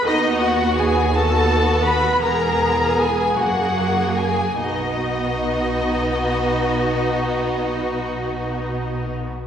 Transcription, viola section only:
X:1
M:12/8
L:1/8
Q:3/8=50
K:B
V:1 name="Viola section"
D F G =A2 B ^A2 G F2 G | D8- D3 z |]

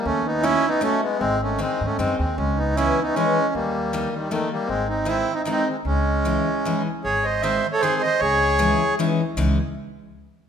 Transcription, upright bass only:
X:1
M:3/4
L:1/8
Q:"Swing" 1/4=155
K:C#m
V:1 name="Upright bass" clef=bass
D,,4 z2 | G,,,3 G,, F,, D,, | C,,4 z2 | D,,4 z2 |
G,,,4 z2 | C,,4 z2 | G,,,4 z2 | C,,4 z2 |
C,, z4 z |]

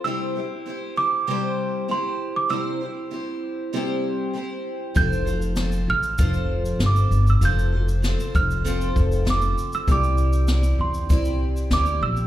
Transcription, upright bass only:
X:1
M:4/4
L:1/16
Q:1/4=98
K:F
V:1 name="Upright bass" clef=bass
z16 | z16 | F,,,6 A,,,2 F,,,4 G,,,2 G,,,2 | F,,,4- F,,, z F,,,4 F,,,4 z2 |
C,,6 E,,2 C,,4 D,,2 B,,,2 |]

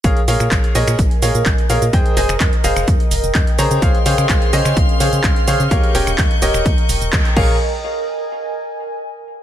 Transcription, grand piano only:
X:1
M:4/4
L:1/8
Q:1/4=127
K:Bbdor
V:1 name="Grand piano"
[ABdf] [ABdf]2 [ABde] z [ABdf] z [ABdf] | [Aceg] [Acea] z [Acef] z3 [Acdb] | [Acdf] [Acdf]2 [Acde] z [Acdf] z [Acdf] | [GBdf] [GBdg] z [GBde] z3 [ABdf] |
z8 |]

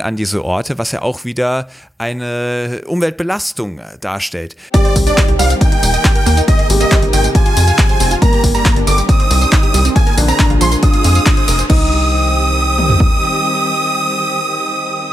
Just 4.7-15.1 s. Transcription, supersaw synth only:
X:1
M:4/4
L:1/16
Q:1/4=138
K:Cm
V:1 name="Supersaw synth"
d2 z d2 z f z g6- g z | e2 z e2 z g z a6- a z | b2 z b2 z d' z e'6- e' z | a2 z b2 z c' z e'6- e' z |
e'16- | e'16 |]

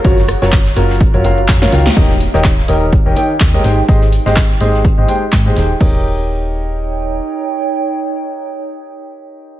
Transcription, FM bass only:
X:1
M:4/4
L:1/16
Q:"Swing 16ths" 1/4=125
K:Ebmix
V:1 name="FM bass" clef=bass
_G,,,2 z G,,,2 z G,,,2 z G,,,3 _G,, z D,, z | E,,,2 z E,,,2 z E,,,2 z E,,, z2 E,, z A,,, z | A,,,2 z A,,,2 z A,,,2 z A,,, z2 A,, z E,,, z | E,,,12 z4 |
z16 |]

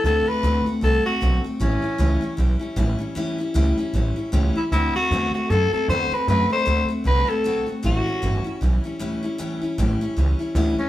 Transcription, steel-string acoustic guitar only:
X:1
M:4/4
L:1/8
Q:"Swing" 1/4=154
K:Amix
V:1 name="Steel-string acoustic guitar"
[D,A,=CF] [A,CF] [D,A,CF] [A,CF] [D,A,CF] [A,CF] [D,A,CF] [A,CF] | [A,,E,G,CE] [G,CE] [A,,E,G,CE] [G,CE] [E,G,CE] [G,CE] [A,,E,G,CE] [G,CE] | [A,,E,G,CE] [G,CE] [A,,E,G,CE] [G,CE] [E,G,CE] [G,CE] [A,,E,G,CE] [G,CE] | [D,A,=CF] [A,CF] [D,A,CF] [A,CF] [D,A,CF] [A,CF] [D,A,CF] [A,CF] |
[D,A,=CF] [A,CF] [D,A,CF] [A,CF] [D,A,CF] [A,CF] [D,A,CF] [A,CF] | [A,,E,G,CE] [G,CE] [A,,E,G,CE] [G,CE] [E,G,CE] [G,CE] [A,,E,G,CE] [G,CE] | [A,,E,G,CE] [G,CE] [A,,E,G,CE] [G,CE] [E,G,CE] [G,CE] [A,,E,G,CE] [G,CE] |]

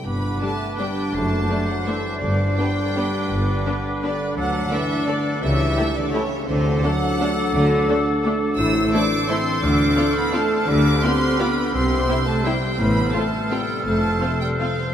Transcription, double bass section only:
X:1
M:3/4
L:1/8
Q:1/4=168
K:G
V:1 name="Double bass section" clef=bass
G,,,2 z4 | F,,,2 z4 | G,,,2 z4 | G,,,2 z4 |
D,,2 z4 | ^C,,2 z4 | D,,2 z4 | D,,2 z4 |
[K:Flyd] A,,,2 z4 | D,,2 z4 | D,,2 z4 | C,,2 z4 |
A,,,2 z4 | F,,,2 z4 |]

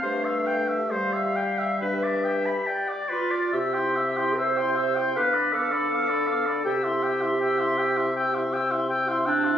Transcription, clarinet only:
X:1
M:4/4
L:1/8
Q:1/4=80
K:C
V:1 name="Clarinet"
G6- G F | G2 c2 B A3 | G6 z D |]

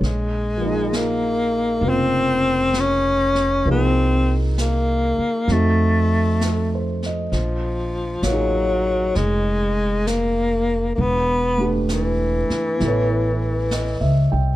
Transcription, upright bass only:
X:1
M:4/4
L:1/8
Q:"Swing" 1/4=66
K:Fphr
V:1 name="Upright bass" clef=bass
B,,,4 F,,,4 | C,,3 z F,,4 | B,,,2 =A,,,2 F,,,4 | =E,,,3 z =A,,,2- (3A,,, ^C,, =C,, |]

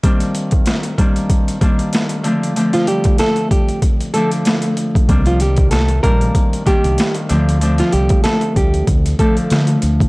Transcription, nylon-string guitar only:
X:1
M:4/4
L:1/16
Q:"Swing 16ths" 1/4=95
K:Cdor
V:1 name="Nylon-string guitar"
z16 | z [F,F] [G,G]2 [A,A]2 [G,G]2 z2 [A,A] z4 z | z [F,F] [G,G]2 [A,A]2 [B,B]4 [G,G]3 z3 | z [F,F] [G,G]2 [A,A]2 [G,G]2 z2 [A,A] z4 z |]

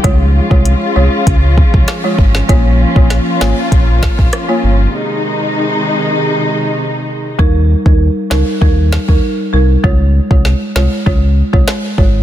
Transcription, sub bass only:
X:1
M:4/4
L:1/16
Q:1/4=98
K:Ebmix
V:1 name="Sub bass" clef=bass
D,,3 C,,2 z C,, z D,,3 C,, z2 A,,,2 | B,,,3 B,,,2 z A,,, z B,,,3 B,,, z2 G,,,2 | z16 | E,,3 E,,2 z D,, z E,,3 E,, z2 C,,2 |
D,,3 C,,2 z C,, z D,,3 C,, z2 A,,,2 |]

